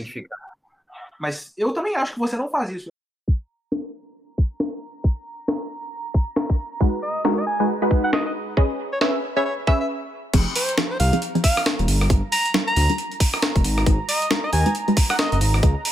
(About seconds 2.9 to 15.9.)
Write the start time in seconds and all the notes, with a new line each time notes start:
3.28 A#5, kick
3.72 snare
4.38 kick
4.60 snare
5.04 kick
5.48 snare
6.14 kick
6.36 snare
6.50 kick
6.80 G#3 D#4 F#4 B4, kick
7.03 D#5
7.25 G#3 D#4 F#4 A#4, snare
7.38 D#5
7.47 G#5
7.60 G#3 D#4 F#4 B4
7.82 G#3 D#4 F#4 B4
7.91 kick
8.04 F#5
8.13 D#5, snare
8.26 D#5
8.57 C#4 G#4 B4 D#5, kick
8.92 C#5
9.01 C#4 G#4 B4 C#5 E5, snare
9.36 C#4 G#4 B4 C#5 E5
9.45 C#5
9.67 C#4 G#4 B4 E5, kick
9.80 E5
10.33 F1 F3 C4 D#4 G#4 A#5, kick, closed hi-hat, crash
10.56 C5, open hi-hat
10.69 closed hi-hat
10.78 F3 C4 D#4 G4, snare
10.91 C5
11.00 C2 F5, open hi-hat
11.13 F3 C4 D#4 G#4, closed hi-hat
11.22 closed hi-hat
11.35 F3 C4 D#4 G#4, closed hi-hat
11.44 F5, kick, open hi-hat
11.57 cross-stick
11.66 snare
11.79 D#1, closed hi-hat
11.88 G1, open hi-hat
12.01 cross-stick
12.10 G1 G3 D4 F4 A4, kick, closed hi-hat
12.32 A#5, open hi-hat
12.46 closed hi-hat
12.54 G3 D4 F4 A#4, snare
12.67 A#5, closed hi-hat
12.76 D2, open hi-hat
12.89 G3 D4 F4 A#4, closed hi-hat
12.98 closed hi-hat
13.12 closed hi-hat
13.20 kick, open hi-hat
13.34 cross-stick
13.42 snare
13.56 F1, kick, closed hi-hat
13.64 G#1, open hi-hat
13.78 cross-stick
13.86 G#1 G#3 D#4 F#4 B4, kick, closed hi-hat
14.09 D#5, open hi-hat
14.22 closed hi-hat
14.31 G#3 D#4 F#4 A#4, snare
14.44 D#5
14.53 D#2 G#5, open hi-hat
14.66 G#3 D#4 F#4 B4, closed hi-hat
14.75 closed hi-hat
14.88 G#3 D#4 F#4 B4, closed hi-hat
14.97 kick, open hi-hat
15.10 F#5, cross-stick
15.19 D#5, snare
15.32 F#1 D#5, closed hi-hat
15.41 G#1, open hi-hat
15.54 cross-stick
15.63 C#2 C#4 G#4 B4 D#5, kick, closed hi-hat
15.85 open hi-hat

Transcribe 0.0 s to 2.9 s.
Identificar. Mas eu também acho que você não faz isso.